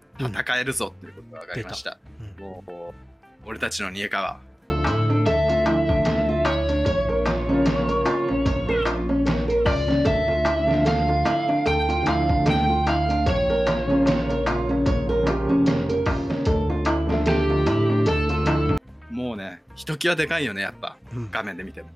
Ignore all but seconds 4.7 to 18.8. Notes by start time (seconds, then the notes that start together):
Already playing: D2 D3 F3 A3 A4 E5
4.70 F4
4.84 A2 E4, closed hi-hat, darbuka tek
5.09 D4, darbuka tek
5.26 D2 A4 E5, closed hi-hat, darbuka tek
5.48 F4, closed hi-hat, darbuka tek
5.64 D3 F3 E4, closed hi-hat, darbuka tek
5.69 A3
5.89 D4, kick, darbuka tek
6.05 A4, snare, closed hi-hat, darbuka tek
6.29 F4
6.45 E4 C#5, closed hi-hat, darbuka tek
6.69 D4, closed hi-hat, darbuka tek
6.85 A#1 C#5, kick, closed hi-hat, darbuka tek
7.08 A#4, darbuka tek
7.25 F4, snare, closed hi-hat, darbuka tek
7.46 C#3 F3 C#4, darbuka tek
7.51 A#3 F4
7.65 C#5, snare, closed hi-hat, darbuka tek
7.88 A#4, closed hi-hat, darbuka tek
8.05 F4, closed hi-hat, darbuka tek
8.28 A#1 C#4, darbuka tek
8.45 C#5, kick, closed hi-hat, darbuka tek
8.69 A#4, darbuka tek
8.85 F4, closed hi-hat, darbuka tek
9.09 C#4, darbuka tek
9.25 C#5, snare, closed hi-hat, darbuka tek
9.48 A#4, closed hi-hat
9.65 C#2 F4 D5, kick, open hi-hat, darbuka tek
9.88 C#4, snare, darbuka tek
10.05 D2 A4 E5, kick, closed hi-hat, darbuka tek
10.28 F4, darbuka tek
10.45 E4, closed hi-hat, darbuka tek
10.67 D3 F3 D4, snare, darbuka tek
10.71 A3 F5
10.85 A4 F5, snare, closed hi-hat, darbuka tek
11.08 F4, darbuka tek
11.25 E4, closed hi-hat, darbuka tek
11.48 D4, darbuka tek
11.66 D2 A4 G5, closed hi-hat, darbuka tek
11.89 F4, closed hi-hat, darbuka tek
12.03 D2 D3 F3 E4, closed hi-hat, darbuka tek
12.07 A3 F5
12.29 D4, kick, darbuka tek
12.46 A4, snare, closed hi-hat, darbuka tek
12.50 G5
12.69 F4
12.86 E4 F5, closed hi-hat, darbuka tek
13.09 D4, closed hi-hat, darbuka tek
13.26 A#1 C#5, kick, closed hi-hat, darbuka tek
13.50 A#4, darbuka tek
13.66 F4, snare, closed hi-hat, darbuka tek
13.87 C#3 F3 C#4, darbuka tek
13.92 A#3 F4
14.06 C#5, snare, closed hi-hat, darbuka tek
14.29 A#4, closed hi-hat, darbuka tek
14.46 F4, closed hi-hat, darbuka tek
14.69 C#4, darbuka tek
14.86 A#1 C#5, kick, closed hi-hat, darbuka tek
15.09 A#4, darbuka tek
15.23 C#3 F3 F4, closed hi-hat, darbuka tek
15.28 A#3 G4
15.49 F1 C#4, darbuka tek
15.66 C#5, snare, closed hi-hat, darbuka tek
15.89 A#4, closed hi-hat
16.06 F4, kick, open hi-hat, darbuka tek
16.30 C#4, snare, darbuka tek
16.45 D2 A4, kick, closed hi-hat, darbuka tek
16.70 F4, darbuka tek
16.85 E4, closed hi-hat, darbuka tek
17.07 D3 F3 D4, snare, darbuka tek
17.11 A3 E5
17.26 G4 A4, snare, closed hi-hat, darbuka tek
17.50 F4, darbuka tek
17.66 A2 E4, closed hi-hat, darbuka tek
17.89 D4, darbuka tek
18.06 D2 A4, closed hi-hat, darbuka tek
18.29 F4, closed hi-hat, darbuka tek
18.43 D3 F3 E4, closed hi-hat, darbuka tek
18.48 A3
18.69 D4, kick, darbuka tek